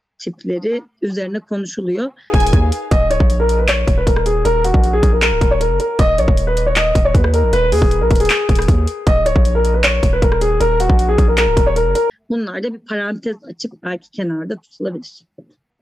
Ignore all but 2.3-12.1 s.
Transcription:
Already playing: flute section D#4 B4 F5 G#5, grand piano G#4
2.34 808-style bass D#1, violin section G#5, kick, closed hi-hat
2.40 closed hi-hat
2.47 closed hi-hat
2.53 808-style bass D#2, kick, closed hi-hat
2.72 closed hi-hat
2.91 808-style bass D#1, grand piano D#5, kick, closed hi-hat
3.10 808-style bass C#1, grand piano C#5, closed hi-hat
3.20 808-style bass A#1, kick
3.30 closed hi-hat
3.40 grand piano A#4
3.49 closed hi-hat
3.59 grand piano B4
3.68 grand piano C#5, clap, closed hi-hat
3.87 808-style bass D#1, kick, closed hi-hat
3.97 grand piano B4
4.07 808-style bass D#1, grand piano A#4, kick, closed hi-hat
4.16 cross-stick
4.26 grand piano G#4, closed hi-hat
4.45 808-style bass D#1, grand piano A#4, closed hi-hat
4.64 grand piano F#4, closed hi-hat
4.74 808-style bass A#1, kick
4.84 closed hi-hat
4.93 grand piano G#4
5.03 808-style bass A#1, kick, closed hi-hat
5.12 grand piano A#4
5.22 grand piano A#4, clap, closed hi-hat
5.32 808-style bass C#1
5.41 808-style bass D#1, kick, closed hi-hat
5.51 grand piano C#5
5.61 grand piano A#4, closed hi-hat
5.70 808-style bass F#1
5.80 grand piano A#4, closed hi-hat
5.99 808-style bass D#1, grand piano D#5, kick, closed hi-hat
6.18 808-style bass A#1, grand piano C#5, closed hi-hat
6.28 808-style bass D#1, kick
6.37 closed hi-hat
6.47 grand piano B4
6.57 closed hi-hat
6.66 grand piano C#5
6.76 grand piano D#5, clap, closed hi-hat
6.95 808-style bass D#1, kick, closed hi-hat
7.05 grand piano C#5
7.14 808-style bass D#2, grand piano B4, kick, closed hi-hat
7.24 cross-stick
7.34 grand piano A#4, closed hi-hat
7.43 808-style bass A#1
7.53 808-style bass D#1, grand piano B4, closed hi-hat
7.72 808-style bass D#2, grand piano G#4, open hi-hat
7.82 808-style bass D#1, kick
7.91 closed hi-hat
8.01 808-style bass A#1, grand piano A#4
8.11 808-style bass D#1, kick, closed hi-hat
8.15 closed hi-hat
8.20 grand piano G#4, closed hi-hat
8.25 closed hi-hat
8.30 clap, closed hi-hat
8.49 808-style bass D#1, kick, closed hi-hat
8.55 cross-stick, closed hi-hat
8.62 closed hi-hat
8.68 808-style bass D#2, kick, closed hi-hat
8.87 closed hi-hat
9.07 808-style bass D#1, grand piano D#5, kick, closed hi-hat
9.26 808-style bass C#1, grand piano C#5, closed hi-hat
9.36 808-style bass A#1, kick
9.45 closed hi-hat
9.55 grand piano A#4
9.65 closed hi-hat
9.74 grand piano B4
9.84 grand piano C#5, clap, closed hi-hat
10.03 808-style bass D#1, kick, closed hi-hat
10.13 grand piano B4
10.22 808-style bass D#1, grand piano A#4, kick, closed hi-hat
10.32 cross-stick
10.41 grand piano G#4, closed hi-hat
10.60 808-style bass D#1, grand piano A#4, closed hi-hat
10.80 grand piano F#4, closed hi-hat
10.89 808-style bass A#1, kick
10.99 closed hi-hat
11.09 grand piano G#4
11.18 808-style bass A#1, kick, closed hi-hat
11.28 grand piano A#4
11.37 grand piano A#4, clap, closed hi-hat
11.47 808-style bass C#1
11.57 808-style bass D#1, kick, closed hi-hat
11.66 grand piano C#5
11.76 grand piano A#4, closed hi-hat
11.86 808-style bass F#1
11.95 grand piano A#4, closed hi-hat

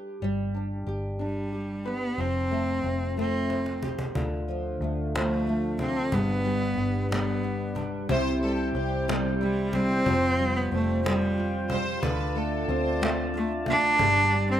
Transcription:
Already playing: nylon-string guitar G3 D4 G4 B4
0.22 fingered electric bass G1, nylon-string guitar G3
0.54 nylon-string guitar D4
0.87 fingered electric bass G1, nylon-string guitar G4
1.19 cello G3, nylon-string guitar D4
1.52 nylon-string guitar G4
1.85 cello B3, nylon-string guitar B4
2.18 fingered electric bass F1, nylon-string guitar F3, cello C4
2.51 nylon-string guitar A3
2.84 fingered electric bass F1, nylon-string guitar C4
3.17 nylon-string guitar A3, cello C4, cajon slap
3.50 nylon-string guitar C4, cajon slap
3.66 cajon slap
3.83 nylon-string guitar G4, cajon bass
3.99 cajon bass
4.15 fingered electric bass D2, nylon-string guitar D3, tonewheel organ D3 A3 F4, cajon bass
4.48 nylon-string guitar F3, cajon slap
4.81 fingered electric bass D2, nylon-string guitar A3, cajon slap
5.15 nylon-string guitar F3, cello A3, cajon slap
5.47 nylon-string guitar A3, cajon slap
5.79 cello C4, nylon-string guitar D4, cajon bass
6.12 fingered electric bass G1, nylon-string guitar G2, tonewheel organ G3 D4 B4, cello B3, cajon bass
6.45 nylon-string guitar G3
6.77 fingered electric bass G1, nylon-string guitar B3
7.11 nylon-string guitar G3, cello B3, cajon slap
7.43 nylon-string guitar B3, cajon slap
7.75 nylon-string guitar D4, cajon bass
8.09 fingered electric bass C2, nylon-string guitar C3 E4, tonewheel organ E4 C5 G5, violin section C5, cajon bass
8.42 nylon-string guitar G3, violin section A4, cajon slap
8.74 fingered electric bass C2, nylon-string guitar C4, violin section G4, cajon slap
9.08 nylon-string guitar G3, cajon slap
9.41 cello G3, nylon-string guitar E4, cajon slap
9.73 nylon-string guitar G3, cello C4, cajon bass
10.06 fingered electric bass F1, nylon-string guitar F3 F4, tonewheel organ F4, cajon bass
10.39 nylon-string guitar G3, cajon slap
10.56 cello B3
10.72 fingered electric bass F1, cello A3, nylon-string guitar C4
11.04 nylon-string guitar G3, cello G3, cajon slap
11.37 nylon-string guitar F4, cajon slap
11.70 nylon-string guitar G3, violin section C5, cajon bass
12.02 fingered electric bass D2, nylon-string guitar D3 F4, tonewheel organ F4 D5 A5, violin section B4, cajon bass
12.35 nylon-string guitar A3, violin section A4, cajon slap
12.68 fingered electric bass D2, nylon-string guitar C4, violin section C5
13.02 nylon-string guitar A3, cajon slap
13.34 cello A3, nylon-string guitar F4, cajon slap
13.66 nylon-string guitar A3, cello D4, cajon bass
13.99 fingered electric bass G1, nylon-string guitar G2 D4, tonewheel organ G4, cajon bass
14.32 nylon-string guitar G3
14.51 cello C4

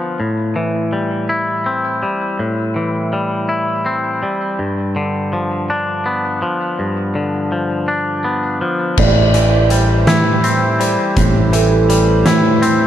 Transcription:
Already playing: clean electric guitar D3 F3 B3 F4
0.20 clean electric guitar A2
0.56 clean electric guitar E3
0.93 clean electric guitar G3
1.29 clean electric guitar E4
1.66 clean electric guitar C4
2.03 clean electric guitar G3
2.39 clean electric guitar A2
2.76 clean electric guitar E3
3.13 clean electric guitar G3
3.49 clean electric guitar E4
3.86 clean electric guitar C4
4.23 clean electric guitar G3
4.59 clean electric guitar G2
4.96 clean electric guitar D3
5.33 clean electric guitar F3
5.70 clean electric guitar D4
6.06 clean electric guitar B3
6.42 clean electric guitar F3
6.79 clean electric guitar G2
7.15 clean electric guitar D3
7.52 clean electric guitar F3
7.88 clean electric guitar D4
8.24 clean electric guitar B3
8.61 clean electric guitar F3
8.97 picked electric bass A1, clean electric guitar A2, accordion E3 A3 G4 C5, vibraphone D5, kick, crash
9.34 clean electric guitar E3, closed hi-hat
9.70 clean electric guitar G3, vibraphone C5, closed hi-hat
10.07 picked electric bass A2, clean electric guitar E4, snare, closed hi-hat
10.44 clean electric guitar C4, closed hi-hat
10.80 clean electric guitar G3, vibraphone C5, closed hi-hat
11.17 picked electric bass A1, clean electric guitar A2, kick, closed hi-hat
11.53 clean electric guitar E3, vibraphone A4, closed hi-hat
11.90 clean electric guitar G3, closed hi-hat
12.26 picked electric bass A2, clean electric guitar E4, snare, closed hi-hat
12.62 clean electric guitar C4, vibraphone C5, closed hi-hat

